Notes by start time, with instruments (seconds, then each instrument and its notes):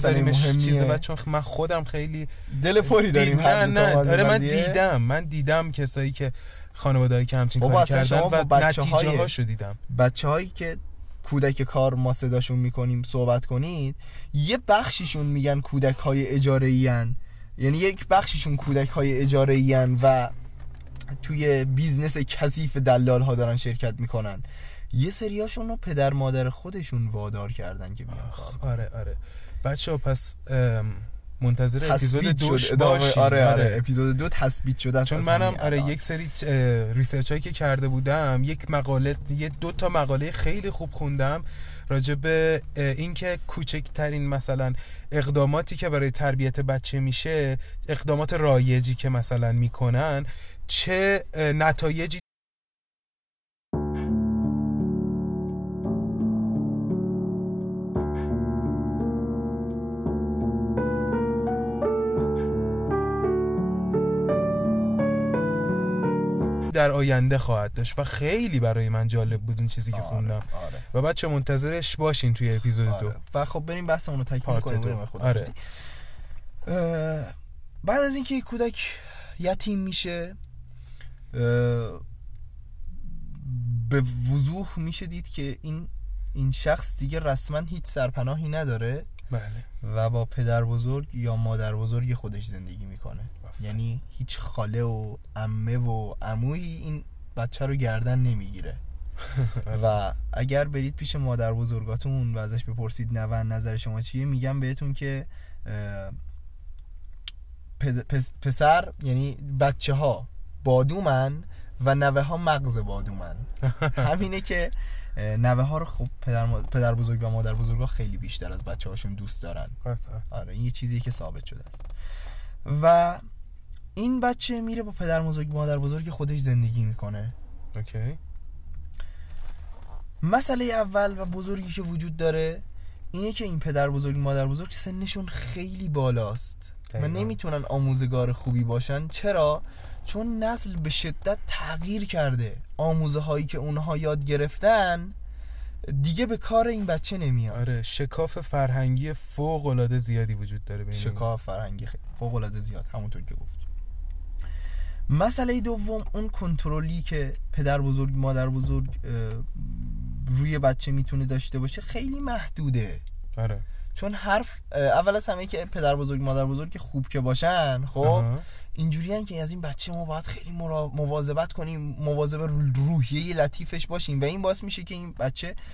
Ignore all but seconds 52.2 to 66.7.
53.73 felt piano D2
54.08 felt piano A2
54.44 felt piano D3
54.80 felt piano F#3
55.85 felt piano A1
56.20 felt piano A2
56.55 felt piano D3
56.90 felt piano F#3
57.96 felt piano D2
58.30 felt piano A#2
58.65 felt piano D3
59.00 felt piano A#3
60.06 felt piano D2
60.41 felt piano A#2
60.77 felt piano D3, grand piano B4
61.12 felt piano A#3, grand piano A#4
61.47 felt piano F#5
61.82 grand piano A4, felt piano D5
62.17 felt piano D2
62.52 felt piano A2
62.87 felt piano D3, grand piano G4
63.23 felt piano A3, grand piano F#4
63.57 felt piano F#3
63.93 felt piano D3, grand piano A4
64.29 felt piano A1, grand piano D5
64.65 felt piano A2
64.99 felt piano D3, grand piano C#5
65.33 felt piano E3, grand piano B4
65.69 felt piano F#3
66.03 felt piano D3, grand piano A#4
66.40 felt piano D2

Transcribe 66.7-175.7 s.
در آینده خواهد داشت و خیلی برای من جالب بود اون چیزی که آره، خوندم آره و بچه منتظرش باشین توی اپیزود دو آره. و خب بریم بحثمون رو تکمیل کنیم دو. آره. بعد از اینکه کودک یتیم میشه به وضوح میشه دید که این این شخص دیگه رسما هیچ سرپناهی نداره بله و با پدر بزرگ یا مادر بزرگ خودش زندگی می‌کنه یعنی هیچ خاله و عمه و عمویی این بچه رو گردن نمی‌گیره. و اگر برید پیش مادر بزرگاتون و ازش بپرسید نه نظر شما چیه میگم بهتون که پسر یعنی بچه ها بادومن و نوه ها مغز بادومن. همینه که نوه ها رو خب پدر, ما- پدر بزرگ و مادر بزرگ ها خیلی بیشتر از بچه هاشون دوست دارن. آره این یه چیزیه که ثابت شده است. و این بچه میره با پدر بزرگ مادر بزرگ خودش زندگی می‌کنه. اوکی. مسئله اول و بزرگی که وجود داره اینه که این پدر بزرگ مادر بزرگ سنشون خیلی بالاست. و. نمی‌تونن آموزگار خوبی باشن. چرا؟ چون نسل به شدت تغییر کرده. آموزه هایی که اونها یاد گرفتن دیگه به کار این بچه نمیاد آره شکاف فرهنگی فوق العاده زیادی وجود داره بین. شکاف فرهنگی خیلی فوق العاده زیاد همونطور که گفت مسئله دوم اون کنترلی که پدر بزرگ مادر بزرگ روی بچه می‌تونه داشته باشه خیلی محدوده. آره. چون حرف اول از همه که پدر بزرگ مادر بزرگ که خوب که باشن خب. اینجوری که از این بچه ما باید خیلی مرا- مواظبت کنیم مواظب رو- روحیه لطیفش باشیم. و این باعث میشه که این بچه